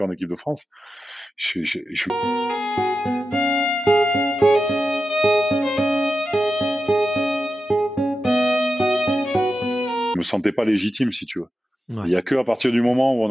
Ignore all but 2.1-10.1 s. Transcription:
Already playing: A#4
2.23 B3
2.50 G#4
2.77 F#4
3.05 B3
3.32 C#4 F5
3.86 G#4 F5
4.14 C#4
4.41 G#4 C#5
4.55 D#5
4.69 C#4
5.10 D#5
5.24 G#4
5.51 C#4
5.65 C5
5.77 C#4 D#5
6.27 F5
6.33 G#4 D#5
6.61 C#4
6.88 G#4 D#5
7.16 C#4
7.70 G#4
7.97 C#4
8.25 B3 D#5
8.79 F#4 D#5
9.07 C#4
9.27 C#5
9.34 F#4 B4
9.62 B3
9.89 A#4

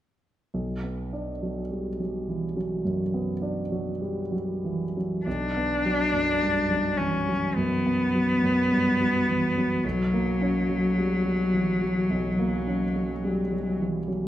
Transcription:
0.54 B1
0.83 B3
1.13 D4
1.42 F#3
1.71 G3
2.00 F#3
2.28 E3
2.56 F#3
2.85 F#2
3.14 B3
3.42 D4
3.72 F#3
4.02 G3
4.32 F#3
4.64 E3
4.97 F#3
5.26 B1 D4
5.57 B3
5.86 F#3
6.14 F#2
6.42 G2
6.70 F#3
6.97 E3 C#4
7.29 F#3
7.55 F#2 B3
7.86 B3
8.15 F#3
8.43 F#2
8.72 G2
9.01 F#3
9.28 E3
9.57 F#3
9.83 B1 F#3
10.13 A#3
10.41 C#4
10.69 F#3
10.97 G3
11.25 F#3
11.54 E3
11.82 F#3
12.10 B1
12.39 A#3
12.67 C#4
12.96 F#3
13.24 G3
13.52 F#3
13.80 E3
14.08 F#3

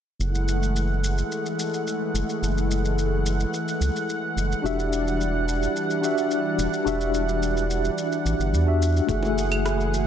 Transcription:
0.19 F#1 E3 G#3 A3 F#5, shaker
0.35 shaker
0.48 shaker
0.63 shaker
0.76 shaker
1.04 shaker
1.18 shaker
1.32 shaker
1.46 shaker
1.59 shaker
1.74 shaker
1.87 shaker
2.14 F#1, shaker
2.30 shaker
2.42 F#1, shaker
2.58 shaker
2.71 shaker
2.85 shaker
2.99 shaker
3.26 shaker
3.40 shaker
3.54 shaker
3.68 shaker
3.80 C#2, shaker
3.96 shaker
4.10 shaker
4.36 F#1, shaker
4.52 shaker
4.62 E1 E3 G3 D4 F#4 G4 E5, shaker
4.80 shaker
4.93 shaker
5.08 shaker
5.21 shaker
5.49 shaker
5.63 shaker
5.76 shaker
5.91 shaker
6.01 D4 F#4 G4 E5, shaker
6.18 shaker
6.31 shaker
6.58 E1, shaker
6.73 shaker
6.84 E1 D4 F#4 G4 E5, shaker
7.01 shaker
7.14 shaker
7.29 shaker
7.43 shaker
7.57 shaker
7.71 shaker
7.85 shaker
7.98 shaker
8.12 shaker
8.25 A1, shaker
8.39 G1, shaker
8.52 E2, shaker
8.67 D4 F#4 G4 E5
8.82 shaker
8.97 shaker
9.07 F#1 E3 A3 F#4 G#4 E5 F#5, kick, closed hi-hat, shaker
9.23 high bongo, shaker
9.38 shaker
9.52 closed hi-hat, claves, shaker
9.66 cross-stick, closed hi-hat, shaker
9.81 shaker
9.94 shaker

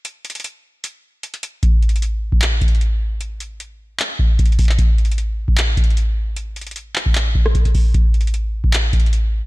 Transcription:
0.05 closed hi-hat
0.25 closed hi-hat
0.30 closed hi-hat
0.35 closed hi-hat
0.40 closed hi-hat
0.44 closed hi-hat
0.84 closed hi-hat
1.23 closed hi-hat
1.34 closed hi-hat
1.43 closed hi-hat
1.63 kick, closed hi-hat
1.82 closed hi-hat
1.89 closed hi-hat
1.96 closed hi-hat
2.02 closed hi-hat
2.32 kick
2.42 clap, closed hi-hat
2.61 kick, closed hi-hat
2.68 closed hi-hat
2.75 closed hi-hat
2.81 closed hi-hat
3.21 closed hi-hat
3.40 closed hi-hat
3.60 closed hi-hat
4.00 clap, closed hi-hat
4.19 kick
4.39 kick, closed hi-hat
4.46 closed hi-hat
4.52 closed hi-hat
4.59 kick, closed hi-hat, open hi-hat
4.65 clap, closed hi-hat
4.72 closed hi-hat
4.79 kick, closed hi-hat
4.98 closed hi-hat
5.05 closed hi-hat
5.12 closed hi-hat
5.18 closed hi-hat
5.48 kick
5.58 clap, closed hi-hat
5.77 kick, closed hi-hat
5.84 closed hi-hat
5.90 closed hi-hat
5.97 closed hi-hat
6.36 closed hi-hat
6.56 closed hi-hat
6.61 closed hi-hat
6.67 closed hi-hat
6.71 closed hi-hat
6.76 closed hi-hat
6.96 clap
7.06 kick
7.15 clap, closed hi-hat
7.35 kick
7.46 cross-stick
7.55 kick, closed hi-hat
7.65 kick, closed hi-hat
7.75 kick, open hi-hat
7.94 kick, closed hi-hat
8.14 closed hi-hat
8.21 closed hi-hat
8.27 closed hi-hat
8.34 closed hi-hat
8.64 kick
8.73 clap, closed hi-hat
8.93 kick, closed hi-hat
9.00 closed hi-hat
9.06 closed hi-hat
9.13 closed hi-hat

